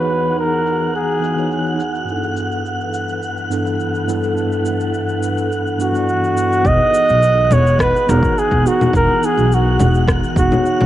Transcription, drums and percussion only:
0.09 cabasa medium
0.24 cabasa soft
0.38 cabasa soft
0.53 cabasa soft
0.67 cabasa medium
0.81 cabasa soft
0.95 cabasa soft
1.10 cabasa soft
1.24 cabasa medium
1.38 cabasa soft
1.51 cabasa soft
1.66 cabasa soft
1.80 cabasa medium
1.95 cabasa soft
2.08 cabasa soft
2.23 cabasa soft
2.37 cabasa medium
2.52 cabasa soft
2.66 cabasa soft
2.81 cabasa soft
2.94 cabasa medium
3.09 cabasa soft
3.22 cabasa soft
3.37 cabasa soft
3.51 cabasa medium
3.67 cabasa soft
3.80 cabasa soft
3.95 cabasa soft
4.09 cabasa medium
4.24 cabasa soft
4.37 cabasa soft
4.52 cabasa soft
4.65 cabasa medium
4.80 cabasa soft
4.94 cabasa soft
5.09 cabasa soft
5.23 cabasa medium
5.38 cabasa soft
5.52 cabasa soft
5.67 cabasa soft
5.80 cabasa medium
5.95 cabasa soft
6.09 cabasa soft
6.24 cabasa soft
6.37 cabasa medium
6.52 cabasa soft
6.65 kick loud
6.65 cabasa soft
6.94 cabasa medium
7.09 cabasa soft
7.22 cabasa soft
7.51 low conga medium
7.51 cabasa medium
7.66 cabasa soft
7.79 kick loud
7.79 cross-stick medium
7.79 cabasa soft
7.96 cabasa soft
8.09 cabasa medium
8.23 kick loud
8.23 cabasa soft
8.38 cabasa soft
8.51 kick medium
8.66 cabasa medium
8.81 low conga medium
8.81 cabasa soft
8.93 kick loud
8.93 cabasa soft
9.23 cabasa medium
9.38 cabasa soft
9.52 cabasa soft
9.79 low conga medium
9.79 cabasa medium
9.95 cabasa soft
10.08 kick loud
10.08 cross-stick medium
10.08 cabasa soft
10.24 cabasa soft
10.36 kick loud
10.36 cabasa medium
10.52 low conga medium
10.52 cabasa soft
10.66 cabasa soft
10.81 low conga medium

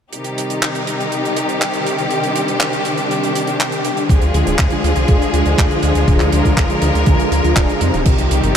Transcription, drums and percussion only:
0.13 closed hi-hat medium
0.24 closed hi-hat soft
0.38 closed hi-hat medium
0.50 closed hi-hat medium
0.63 clap loud
0.63 closed hi-hat medium
0.75 closed hi-hat soft
0.87 closed hi-hat medium
1.00 closed hi-hat soft
1.12 closed hi-hat medium
1.25 closed hi-hat soft
1.36 closed hi-hat medium
1.49 closed hi-hat soft
1.62 clap loud
1.62 closed hi-hat medium
1.73 closed hi-hat medium
1.87 closed hi-hat medium
1.99 closed hi-hat medium
2.10 closed hi-hat medium
2.24 closed hi-hat medium
2.36 closed hi-hat medium
2.48 closed hi-hat medium
2.60 clap loud
2.60 closed hi-hat medium
2.73 closed hi-hat medium
2.85 closed hi-hat medium
2.98 closed hi-hat soft
3.11 closed hi-hat medium
3.23 closed hi-hat medium
3.35 closed hi-hat loud
3.47 closed hi-hat soft
3.60 clap loud
3.60 closed hi-hat medium
3.72 closed hi-hat soft
3.85 closed hi-hat medium
3.97 closed hi-hat soft
4.09 kick loud
4.09 closed hi-hat medium
4.22 closed hi-hat soft
4.34 closed hi-hat medium
4.47 closed hi-hat soft
4.59 kick loud
4.59 clap loud
4.59 closed hi-hat medium
4.70 closed hi-hat soft
4.84 closed hi-hat medium
4.96 closed hi-hat soft
5.08 kick loud
5.08 closed hi-hat medium
5.22 closed hi-hat medium
5.34 closed hi-hat medium
5.46 closed hi-hat soft
5.58 kick loud
5.58 clap loud
5.58 closed hi-hat medium
5.71 closed hi-hat soft
5.83 closed hi-hat medium
5.95 closed hi-hat medium
6.08 kick loud
6.08 closed hi-hat medium
6.20 clap soft
6.20 closed hi-hat soft
6.32 closed hi-hat medium
6.45 kick medium
6.45 closed hi-hat soft
6.57 kick loud
6.57 clap loud
6.57 closed hi-hat medium
6.70 closed hi-hat medium
6.82 closed hi-hat medium
6.95 closed hi-hat medium
7.06 kick loud
7.06 closed hi-hat medium
7.20 closed hi-hat medium
7.32 closed hi-hat medium
7.44 closed hi-hat soft
7.56 kick loud
7.56 clap loud
7.56 closed hi-hat medium
7.69 closed hi-hat soft
7.81 closed hi-hat medium
7.94 closed hi-hat soft
8.05 kick loud
8.05 closed hi-hat medium
8.05 crash medium
8.18 closed hi-hat medium
8.31 closed hi-hat medium
8.44 closed hi-hat soft

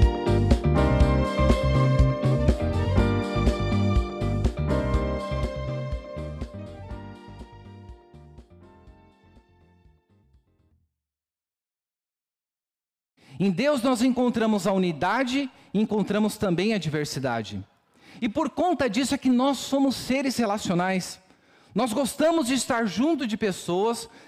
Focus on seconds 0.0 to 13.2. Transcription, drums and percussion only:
0.02 kick loud
0.02 closed hi-hat medium
0.27 open hi-hat medium
0.27 tambourine medium
0.50 kick loud
0.50 snare loud
0.50 closed hi-hat medium
0.50 tambourine medium
0.76 open hi-hat medium
0.76 tambourine medium
1.00 kick loud
1.00 closed hi-hat medium
1.00 tambourine medium
1.25 open hi-hat medium
1.25 tambourine medium
1.49 kick loud
1.49 snare loud
1.49 closed hi-hat medium
1.49 tambourine loud
1.74 open hi-hat medium
1.74 tambourine soft
1.99 kick loud
1.99 closed hi-hat medium
2.24 open hi-hat medium
2.24 tambourine soft
2.48 kick loud
2.48 snare loud
2.48 closed hi-hat medium
2.48 tambourine medium
2.73 snare soft
2.73 open hi-hat medium
2.73 tambourine medium
2.97 kick loud
2.97 closed hi-hat medium
2.97 tambourine medium
3.22 open hi-hat medium
3.22 tambourine medium
3.46 kick loud
3.46 snare loud
3.46 closed hi-hat medium
3.46 tambourine loud
3.72 open hi-hat medium
3.72 tambourine soft
3.96 kick loud
3.96 closed hi-hat medium
3.96 tambourine soft
4.21 open hi-hat medium
4.21 tambourine soft
4.45 kick loud
4.45 snare loud
4.45 closed hi-hat medium
4.45 tambourine medium
4.69 open hi-hat medium
4.69 tambourine medium
4.94 kick loud
4.94 closed hi-hat medium
4.94 tambourine medium
5.19 open hi-hat medium
5.19 tambourine medium
5.43 kick loud
5.43 snare loud
5.43 closed hi-hat medium
5.43 tambourine loud
5.68 open hi-hat medium
5.92 kick loud
5.92 closed hi-hat medium
5.92 tambourine soft
6.17 open hi-hat medium
6.17 tambourine medium
6.41 kick loud
6.41 snare loud
6.41 closed hi-hat medium
6.41 tambourine medium
6.66 snare soft
6.66 open hi-hat medium
6.66 tambourine medium
6.91 kick loud
6.91 closed hi-hat medium
6.91 tambourine medium
7.15 open hi-hat medium
7.15 tambourine medium
7.39 kick loud
7.39 snare loud
7.39 closed hi-hat medium
7.39 tambourine loud
7.65 open hi-hat medium
7.89 kick loud
7.89 closed hi-hat medium
7.89 tambourine soft
8.14 open hi-hat medium
8.14 tambourine medium
8.38 kick loud
8.38 snare loud
8.38 closed hi-hat medium
8.38 tambourine medium
8.63 snare soft
8.63 open hi-hat medium
8.63 tambourine medium
8.87 kick loud
8.87 closed hi-hat medium
8.87 tambourine medium
9.11 open hi-hat medium
9.11 tambourine medium
9.36 kick loud
9.36 snare loud
9.36 closed hi-hat medium
9.36 tambourine loud
9.61 open hi-hat medium
9.84 kick loud
9.84 closed hi-hat medium
9.84 tambourine soft
10.10 open hi-hat medium
10.10 tambourine medium
10.33 kick loud
10.33 high tom medium
10.33 tambourine medium
10.59 mid tom loud
10.59 tambourine medium
10.71 floor tom loud

